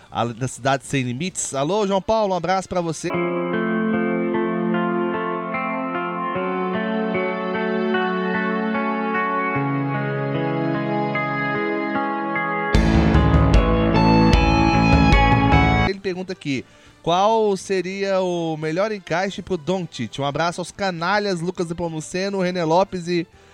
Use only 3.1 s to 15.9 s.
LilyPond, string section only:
\new Staff \with { instrumentName = "String section" } { \time 4/4 \key a \major \tempo 4 = 75 << { f1 | <fis a'>1 | <e gis'>1 | e1 | } \\ { c'1 | cis'1~ | cis'1 | cis'1 | } >> }